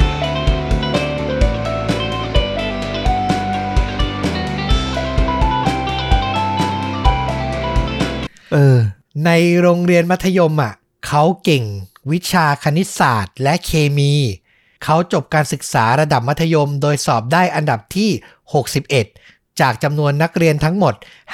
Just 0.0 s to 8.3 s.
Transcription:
0.00 D2 D3 A3 C4 F#4 A4, kick, crash
0.22 A3 C4 F#4 B4 E5, ride
0.36 C5
0.46 D2 D3 A3 C4 F#4, kick, ride
0.59 B4
0.71 D2, kick, ride
0.83 B4
0.94 D2 D3 A3 C4 F#4 C5 D5, snare, ride
1.17 D2 A3 C4 F#4 A4, ride
1.29 B4 C5
1.41 A1 D3 A3 C4 F#4 D5, kick, snare, ride
1.54 C5
1.65 A3 C4 F#4 E5, ride
1.88 D3 A3 C4 F#4 B4, snare, ride
2.00 C5
2.12 A3 C4 F#4, ride
2.23 D5
2.35 G1 G2 D3 G3 B3 D4 B4 D5, kick, ride
2.57 G3 B3 D4 A4 E5, ride
2.71 G4
2.82 D3 G3 B3 D4, ride
2.94 B4
3.05 G1 F#5, kick, ride
3.18 A4
3.29 G2 D3 G3 B3 D4 B4, snare, ride
3.53 G3 B3 D4 C5, ride
3.64 B4
3.77 G1 D3 G3 B3 D4, kick, ride
3.89 C5
3.99 G1 G3 B3 D4 D5, kick, ride
4.23 E2 G2 D3 G3 B3 D4 B4, snare, ride
4.35 F#4
4.47 D2 G3 B3 D4, ride
4.58 G4
4.69 C2 C3 G3 C4 E4 A4, kick, crash
4.93 G3 C4 E4 B4 E5, ride
5.05 C5
5.17 C2 C3 G3 C4 E4, kick, ride
5.28 B4
5.41 C2 A5, kick, ride
5.51 B4
5.63 C2 C3 G3 C4 E4 C5 G5, snare, ride
5.87 C2 G3 C4 E4 G4, ride
5.99 B4
6.11 G2 C3 G3 C4 E4 G5, kick, ride
6.22 C5
6.34 G3 C4 E4 E5 A5, snare, ride
6.57 C3 G3 C4 E4 B4, snare, ride
6.69 C5
6.82 G3 C4 E4, ride
6.93 D5
7.05 C2 C3 E3 A3 C4 E4 B4 G5, kick, ride
7.28 A3 C4 E4 A4 E5, snare, ride
7.40 G4
7.52 E3 A3 C4 E4, ride
7.64 B4
7.76 C2, kick, ride
7.88 A4
7.99 C3 E3 A3 C4 E4 B4, snare, ride
8.23 E4 C5, snare, ride

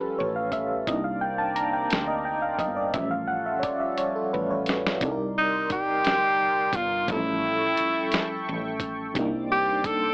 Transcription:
Already playing: F3 G3 C#4 F4 G4 A4 B4
0.19 A1 C#5
0.36 F5
0.52 E5, kick, closed hi-hat
0.87 C2 C3 A#3 C4 D4 D#4 A#4 D5 D#5, kick, closed hi-hat
1.04 F5
1.21 G5
1.38 A5
1.56 A#5, closed hi-hat
1.73 G5
1.90 D2, snare, closed hi-hat
2.07 D#5
2.25 G5
2.42 F5
2.59 G1 D#5, kick, closed hi-hat
2.76 D5
2.93 A1 F3 G3 C#4 F4 A4 E5, kick, closed hi-hat
3.11 F5
3.28 F#5
3.46 E5
3.60 C#5 D5, kick, closed hi-hat
3.64 muted fretless electric bass stroke
3.80 E5
3.98 C#5, muted fretless electric bass stroke, closed hi-hat
4.16 A4
4.33 A1 F3 G3 C#4 B4
4.51 C#5
4.66 snare, closed hi-hat
4.87 snare
5.00 C2 C3 G3 D#4 A#4 D5 C6, kick, closed hi-hat
5.05 A4
5.12 A#4
5.38 D#4
5.70 G4, kick, closed hi-hat
6.05 D2, snare, closed hi-hat
6.73 G1 F4, kick, closed hi-hat
7.07 A1 A2 F3 G3 B3 E4 A4 E5 G5 C#6, kick, closed hi-hat
7.12 C#4 A4
7.77 muted fretless electric bass stroke, closed hi-hat
8.12 muted fretless electric bass stroke, snare, closed hi-hat
8.49 A1
8.80 kick, closed hi-hat
9.14 C2 C3 G3 D4 D#4 C5 D5 G5 D6, kick, closed hi-hat
9.18 A#3
9.51 G4
9.84 A4, kick, closed hi-hat

